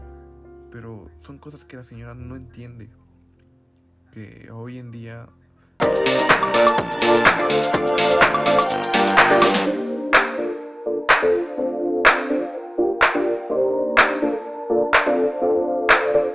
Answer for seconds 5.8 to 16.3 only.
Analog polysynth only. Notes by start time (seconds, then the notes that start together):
5.81 C4 D#4 G4 A#4 D5
6.54 A#3 D4 F4 A4 D5
7.02 A#3 D4 F4 A4 D5
7.38 C4 D4 F4 A4 D5
7.73 C4 D4 F4 A4 D5
8.46 C4 D4 F4 A4 D5
8.94 A#3 D4 F4 G4 D5
9.30 A#3 D4 F4 G4 D5
9.65 A#3 D4 D#4 G4 C5
10.38 A#3 D4 F4 A4 D5
10.86 A#3 D4 F4 A4 D5
11.22 C4 D4 F4 A4 D5
11.57 C4 D4 F4 A4 D5
12.30 C4 D4 F4 A4 D5
12.78 A#3 D4 F4 G4 D5
13.14 A#3 D4 F4 G4 D5
13.50 A#3 D4 D#4 G4 C5
14.22 A#3 D4 F4 A4 D5
14.70 A#3 D4 F4 A4 D5
15.06 C4 D4 F4 A4 D5
15.41 C4 D4 F4 A4 D5
16.14 C4 D4 F4 A4 D5